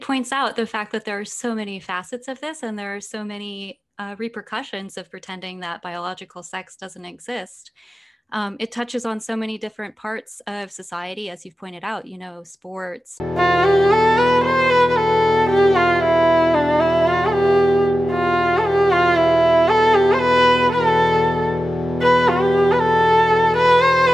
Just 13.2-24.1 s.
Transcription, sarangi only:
13.38 13.65 F4 medium
13.64 13.93 G4 medium
13.91 14.19 A4 medium
14.17 14.43 B4 medium
14.44 14.72 C5 medium
14.71 14.90 B4 medium
14.90 14.98 B4 medium
14.96 15.49 A4 medium
15.50 15.77 G4 medium
15.76 15.95 F4 medium
15.95 16.03 F4 medium
16.01 16.56 E4 medium
16.54 16.81 D4 medium
16.80 17.08 E4 medium
17.07 17.27 F4 medium
17.26 17.34 A4 medium
17.32 17.85 G4 medium
18.12 18.59 F4 medium
18.57 18.67 A4 medium
18.65 18.93 G4 medium
18.91 19.18 F4 medium
19.17 19.70 E4 medium
19.69 19.96 A4 medium
19.94 20.14 G4 medium
20.13 20.21 C5 medium
20.19 20.71 B4 loud
20.72 21.46 A4 medium
22.03 22.30 B4 medium
22.28 22.73 G4 medium
22.72 22.81 B4 medium
22.79 23.56 A4 medium
23.57 23.83 B4 loud
23.82 24.09 C5 medium
24.07 24.13 B4 medium

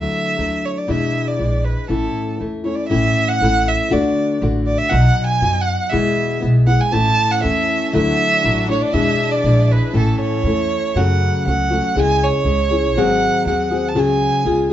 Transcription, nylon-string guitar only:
0.00 0.38 D3 medium
0.00 0.36 F#3 medium
0.00 0.37 A3 medium
0.00 0.38 D4 medium
0.00 0.39 E4 medium
0.38 0.88 F#3 soft
0.38 0.88 A3 soft
0.38 0.88 D4 medium
0.38 0.88 E4 soft
0.87 1.38 E2 medium
0.87 1.39 B2 medium
0.87 1.38 E3 medium
0.87 1.37 G#3 medium
0.87 1.38 D4 medium
0.87 1.40 E4 medium
1.38 1.89 E3 soft
1.38 1.88 G#3 soft
1.38 1.89 D4 medium
1.38 1.90 E4 soft
1.89 2.40 A2 medium
1.89 2.37 E3 medium
1.89 2.39 A3 medium
1.89 2.39 C#4 medium
1.89 2.39 E4 medium
2.39 2.65 E3 soft
2.39 2.65 A3 soft
2.39 2.64 C#4 soft
2.39 2.63 E4 soft
2.64 2.89 A3 soft
2.64 2.90 C#4 soft
2.64 2.90 E4 soft
2.90 3.41 A2 medium
2.90 3.41 E3 medium
2.90 3.41 A3 medium
2.90 3.41 C#4 medium
2.90 3.41 E4 medium
3.42 3.89 E3 medium
3.42 3.89 A3 medium
3.42 3.91 C#4 medium
3.42 3.91 E4 medium
3.90 4.39 D3 medium
3.90 4.40 A3 medium
3.90 4.40 D4 medium
3.90 4.41 F#4 medium
4.41 4.90 D3 medium
4.41 4.90 A3 medium
4.41 4.90 D4 medium
4.41 4.90 F#4 medium
4.90 5.41 B2 medium
4.90 5.41 F#3 medium
4.90 5.41 B3 medium
4.90 5.41 D#4 medium
4.90 5.41 F#4 medium
5.42 5.91 F#3 soft
5.42 5.91 B3 medium
5.42 5.92 D#4 medium
5.42 5.93 F#4 medium
5.91 6.42 E2 medium
5.91 6.42 B2 medium
5.91 6.39 E3 medium
5.91 6.39 G#3 medium
5.91 6.40 B3 medium
5.91 6.42 E4 medium
6.40 6.66 E3 soft
6.40 6.67 G#3 medium
6.40 6.66 B3 medium
6.40 6.66 E4 medium
6.67 6.91 E3 soft
6.67 6.93 G#3 soft
6.67 6.92 B3 soft
6.67 6.91 E4 soft
6.92 7.43 A2 medium
6.92 7.41 E3 medium
6.92 7.41 A3 medium
6.92 7.42 C#4 medium
6.92 7.43 E4 medium
7.42 7.93 E3 medium
7.42 7.92 A3 medium
7.42 7.93 C#4 medium
7.42 7.94 E4 medium
7.93 8.44 D3 medium
7.93 8.43 F#3 medium
7.93 8.43 A3 medium
7.93 8.44 D4 medium
7.93 8.44 E4 medium
8.44 8.69 F#3 medium
8.44 8.68 A3 medium
8.44 8.68 D4 soft
8.44 8.66 E4 medium
8.68 8.94 A3 soft
8.68 8.93 D4 soft
8.68 8.93 E4 soft
8.93 9.43 E2 medium
8.93 9.44 B2 medium
8.93 9.42 E3 medium
8.93 9.44 G#3 medium
8.93 9.44 D4 medium
8.93 9.44 E4 medium
9.44 9.93 E3 medium
9.44 9.93 G#3 medium
9.44 9.94 D4 medium
9.44 9.93 E4 medium
9.93 10.44 A2 medium
9.93 10.44 E3 medium
9.93 10.44 A3 medium
9.93 10.46 C#4 medium
9.93 10.45 E4 medium
10.45 10.95 E3 medium
10.45 10.95 A3 medium
10.45 10.97 C#4 medium
10.45 10.96 E4 medium
10.96 11.46 F#2 medium
10.96 11.46 C#3 medium
10.96 11.46 F#3 medium
10.96 11.45 A3 medium
10.96 11.46 C#4 medium
10.96 11.46 F#4 medium
11.47 11.71 F#3 soft
11.47 11.71 A3 medium
11.47 11.71 C#4 soft
11.47 11.70 F#4 medium
11.71 11.96 F#3 soft
11.71 11.96 A3 soft
11.71 11.95 C#4 soft
11.71 11.96 F#4 soft
11.96 12.46 C#3 medium
11.96 12.44 G#3 medium
11.96 12.44 C#4 medium
11.96 12.44 E4 medium
11.96 12.45 G#4 medium
12.45 12.70 G#3 medium
12.45 12.70 C#4 medium
12.45 12.70 E4 medium
12.45 12.70 G#4 medium
12.71 12.96 C#4 soft
12.71 12.96 E4 soft
12.71 12.95 G#4 soft
12.96 13.45 G#2 medium
12.96 13.46 D#3 medium
12.96 13.45 F#3 medium
12.96 13.46 C4 medium
12.96 13.46 F#4 medium
12.96 13.46 G#4 medium
13.46 13.71 F#3 medium
13.46 13.71 C4 medium
13.46 13.70 F#4 medium
13.46 13.69 G#4 medium
13.71 13.94 F#3 soft
13.71 13.95 C4 soft
13.71 13.95 F#4 soft
13.71 13.95 G#4 soft
13.95 14.45 C#3 medium
13.95 14.44 F#3 medium
13.95 14.45 C#4 medium
13.95 14.45 F#4 medium
13.95 14.45 G#4 medium
14.45 14.70 G#3 soft
14.45 14.70 C#4 medium
14.45 14.70 F4 medium
14.45 14.69 G#4 medium

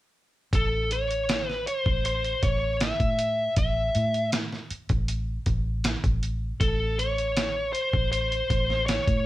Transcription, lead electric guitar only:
0.55 0.89 A4 medium
0.92 1.49 C#5 medium
1.49 1.67 B4 medium
1.68 2.05 C5 medium
2.06 2.40 C5 medium
2.43 2.78 C#5 loud
2.82 3.53 E5 loud
3.58 4.29 E5 medium
6.61 6.99 A4 medium
6.99 7.72 C#5 loud
7.73 8.09 C5 medium
8.12 8.86 C5 medium
8.86 9.25 C#5 medium

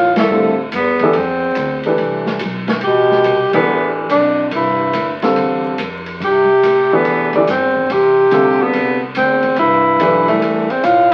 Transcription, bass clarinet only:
0.00 0.14 A2 medium
0.17 0.56 C2 medium
0.75 1.17 E2 medium
1.17 1.87 E2 medium
2.84 3.50 B2 medium
3.56 3.95 E2 medium
4.11 4.50 F2 medium
4.54 5.20 G2 medium
6.24 6.96 C3 medium
6.94 7.35 E2 medium
7.48 7.92 E2 medium
7.91 8.62 C3 medium
8.60 9.02 E2 medium
9.17 9.56 E2 medium
9.59 10.25 G2 medium
10.30 10.72 C2 medium
10.70 10.86 E2 medium
10.85 11.14 A2 medium

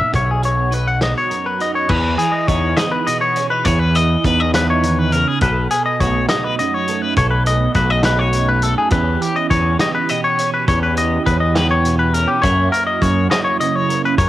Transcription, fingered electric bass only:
0.14 1.13 B1 medium
1.90 2.15 E2 loud
2.48 2.73 E2 medium
3.66 4.15 E2 medium
4.24 5.23 E2 medium
5.42 5.66 B1 loud
6.01 6.25 B1 medium
7.17 7.66 B1 medium
7.75 8.74 B1 medium
8.91 9.16 E2 loud
9.51 9.75 E2 medium
10.68 11.17 E2 medium
11.27 12.25 E2 medium
12.44 12.68 F#2 loud
13.02 13.26 F#2 medium
14.18 14.29 F#2 medium

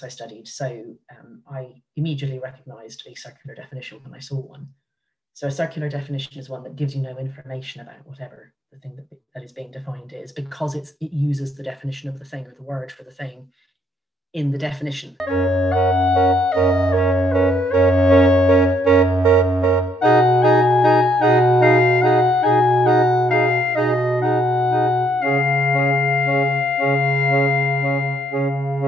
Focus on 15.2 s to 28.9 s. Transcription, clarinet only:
15.27 15.74 C#5 loud
15.72 16.54 F#5 loud
16.52 16.94 D#5 loud
16.93 17.34 C#5 medium
17.32 17.73 B4 medium
17.72 19.63 C#5 loud
20.02 20.44 F#5 loud
20.43 21.23 G#5 loud
21.22 21.64 F#5 loud
21.63 22.03 F5 loud
22.02 22.45 F#5 loud
22.43 22.88 G#5 loud
22.86 23.30 F#5 loud
23.31 23.77 F5 loud
23.76 24.21 D#5 loud
24.22 25.24 F#5 medium
25.22 28.87 F5 medium

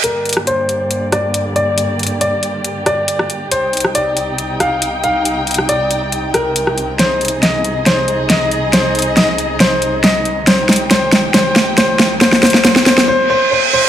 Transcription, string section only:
0.04 3.48 G2 medium
0.04 3.48 D3 medium
0.04 3.48 A#3 medium
0.04 6.95 G4 medium
0.04 3.48 D5 medium
3.51 13.04 C2 medium
3.51 13.04 C3 medium
3.51 6.96 D#4 medium
3.51 6.96 G5 medium
6.99 13.04 D#4 medium
6.99 10.44 G#4 medium
6.99 10.44 D#5 medium
10.47 13.05 G4 medium
10.47 13.05 G5 medium

